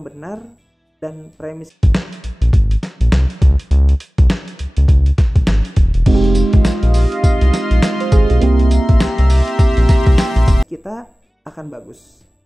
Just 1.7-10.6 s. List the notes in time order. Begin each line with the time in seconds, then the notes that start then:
1.83 G#1, kick, closed hi-hat
1.95 snare, closed hi-hat
2.13 closed hi-hat
2.24 A#1, closed hi-hat
2.41 A#1, closed hi-hat
2.53 G#1, kick, closed hi-hat
2.71 closed hi-hat
2.83 snare, closed hi-hat
3.00 A#1, closed hi-hat
3.12 C2, snare, closed hi-hat
3.30 closed hi-hat
3.42 C#2, kick, closed hi-hat
3.59 closed hi-hat
3.71 C#2, closed hi-hat
3.89 closed hi-hat
4.00 closed hi-hat
4.18 C2, kick, closed hi-hat
4.30 snare, closed hi-hat
4.48 closed hi-hat
4.59 C#2, closed hi-hat
4.77 C#2, closed hi-hat
4.88 C#2, kick, closed hi-hat
5.06 closed hi-hat
5.18 kick, snare, closed hi-hat
5.36 A#1, kick, closed hi-hat
5.47 G#1, snare, closed hi-hat
5.65 closed hi-hat
5.76 D#1, kick, closed hi-hat
5.94 E1, closed hi-hat
6.06 F1 G#3 C4 D#4 F4 F#4 D#5 F5 C6, kick, closed hi-hat, crash
6.15 G4
6.24 closed hi-hat
6.35 closed hi-hat, tambourine
6.53 G#1, kick, closed hi-hat
6.65 A#1, snare, closed hi-hat, tambourine
6.83 A#1, closed hi-hat
6.94 open hi-hat, tambourine
7.12 closed hi-hat
7.24 C2, kick, closed hi-hat, tambourine
7.41 C2, closed hi-hat
7.53 snare, closed hi-hat, tambourine
7.71 A#1, closed hi-hat
7.82 snare, closed hi-hat, tambourine
8.00 C5, closed hi-hat
8.12 G#1 G#4, kick, closed hi-hat, tambourine
8.30 B1 F4, closed hi-hat
8.41 C2 A#3 C4 E4 G4 E5 A#5 C6, closed hi-hat
8.59 closed hi-hat
8.71 closed hi-hat, tambourine
8.89 A#1, kick, closed hi-hat
9.00 C2, snare, closed hi-hat, tambourine
9.18 C2, closed hi-hat
9.30 open hi-hat, tambourine
9.48 closed hi-hat
9.59 A#1, kick, closed hi-hat, tambourine
9.77 A#1, closed hi-hat
9.89 A#5, kick, snare, closed hi-hat, tambourine
10.07 C2, kick, closed hi-hat
10.18 G5, snare, closed hi-hat, tambourine
10.36 A#1, closed hi-hat
10.48 D#1 E5, kick, closed hi-hat, tambourine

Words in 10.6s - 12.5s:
kita akan bagus.